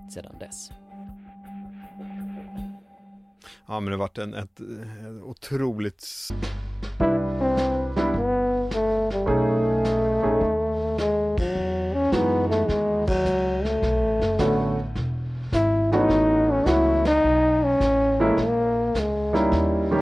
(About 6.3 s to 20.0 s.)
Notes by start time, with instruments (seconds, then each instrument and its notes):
Already playing: upright bass G1
6.42 snare, hi-hat pedal
6.83 snare
7.00 upright bass C2, grand piano G3 D4 E4 B4, trombone E4, brush sweep, kick
7.41 trombone C4
7.57 snare, hi-hat pedal
7.96 grand piano G3 B3 D4 E4, snare
8.14 upright bass G1, trombone B3, brush sweep, kick
8.71 trombone A3, snare, hi-hat pedal
9.10 trombone G3, snare
9.26 upright bass B1, grand piano A3 C#4 D#4 G#4, brush sweep, kick
9.30 trombone A3
9.85 snare, hi-hat pedal
10.22 upright bass A#1, grand piano A3 C#4 D#4 G#4
10.41 upright bass D#2, brush sweep, kick
10.98 trombone G#3, snare, hi-hat pedal
11.37 trombone F#3, kick, ride
11.55 upright bass E2, brush sweep
11.93 trombone C#4
12.12 upright bass F#2, grand piano E3 G#3 B3 D#4 F#4, trombone B3, kick, snare, hi-hat pedal
12.49 trombone A3, snare
12.68 upright bass D#2, trombone G#3, brush sweep, kick, snare
13.07 trombone F#3, kick, ride
13.25 upright bass C#2, hi-hat pedal
13.65 trombone A3, snare
13.82 upright bass B1, brush sweep, kick, snare
14.01 upright bass A1
14.20 upright bass F#1, snare
14.39 upright bass A1, grand piano D3 A3 B3 C#4 F#4, kick, snare, hi-hat pedal
14.95 upright bass E1, brush sweep, kick, snare
15.52 upright bass G#1, trombone E4, kick, snare, hi-hat pedal
15.92 grand piano E3 A3 B3 C#4 F#4, trombone D#4, snare
16.09 upright bass A1, brush sweep, kick, snare
16.52 trombone C#4
16.65 upright bass C#2, grand piano E3 A3 B3 C#4 F#4, trombone E4, kick, snare, hi-hat pedal
17.05 trombone D#4, snare, ride
17.23 upright bass B1, brush sweep
17.64 trombone C#4
17.80 upright bass A1, kick, snare, hi-hat pedal
18.20 grand piano E3 G#3 A#3 C#4 E4, trombone A3
18.37 upright bass A#1, brush sweep, kick, snare
18.41 trombone A#3
18.94 upright bass C#2, kick, snare, hi-hat pedal
19.00 trombone G#3
19.33 grand piano G3 A#3 C#4 D#4 E4, snare
19.39 trombone G3
19.52 upright bass D#2, brush sweep, kick, snare
19.91 grand piano D#3 G3 A#3 C#4 G4